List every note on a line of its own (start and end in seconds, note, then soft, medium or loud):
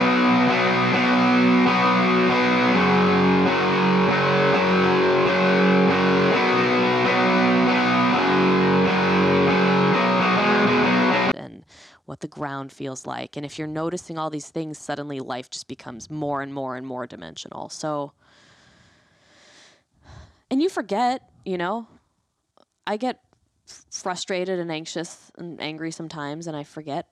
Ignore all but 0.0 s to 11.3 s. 0.00 0.46 B2 medium
0.00 0.49 F#3 medium
0.00 0.47 B3 medium
0.47 0.91 B2 medium
0.47 0.93 F#3 medium
0.47 0.93 B3 medium
0.92 1.64 B2 medium
0.92 1.67 F#3 medium
0.92 1.65 B3 loud
1.66 2.27 B2 medium
1.66 2.29 F#3 medium
1.66 2.27 B3 medium
2.29 2.73 B2 medium
2.29 2.76 F#3 medium
2.29 2.74 B3 medium
2.74 3.48 F#2 medium
2.74 3.45 C#3 medium
2.74 3.46 F#3 medium
3.46 4.07 F#2 medium
3.46 4.08 C#3 medium
3.46 4.10 F#3 medium
4.08 4.51 F#2 medium
4.08 4.53 C#3 medium
4.08 4.55 F#3 medium
4.53 5.24 F#2 medium
4.53 5.25 C#3 medium
4.53 5.25 F#3 medium
5.26 5.86 F#2 medium
5.26 5.88 C#3 medium
5.26 5.90 F#3 medium
5.88 6.32 F#2 medium
5.88 6.32 C#3 medium
5.88 6.33 F#3 medium
6.32 7.04 B2 medium
6.32 7.05 F#3 medium
6.32 7.04 B3 loud
7.05 7.65 B2 medium
7.05 7.68 F#3 medium
7.05 7.66 B3 loud
7.67 8.11 B2 medium
7.67 8.14 F#3 medium
7.67 8.12 B3 medium
8.11 8.83 F#2 medium
8.11 8.84 C#3 medium
8.11 8.84 F#3 loud
8.85 9.46 F#2 medium
8.85 9.47 C#3 medium
8.85 9.46 F#3 medium
9.47 9.91 F#2 medium
9.47 9.92 C#3 medium
9.47 9.92 F#3 medium
9.93 10.18 B2 medium
9.93 10.18 F#3 medium
10.20 10.36 B2 medium
10.20 10.36 F#3 medium
10.37 10.62 B2 medium
10.37 10.63 G#3 medium
10.66 10.81 B2 medium
10.66 10.81 G#3 medium
10.82 11.08 B2 medium
10.82 11.08 F#3 medium
11.10 11.26 B2 medium
11.10 11.26 F#3 medium
11.27 11.32 B2 medium
11.27 11.32 G#3 medium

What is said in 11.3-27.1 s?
and what the ground feels like. And if you're noticing all these things, suddenly life just becomes more and more and more dimensional. So, and you forget, you know, I get frustrated and anxious and angry sometimes and I forget,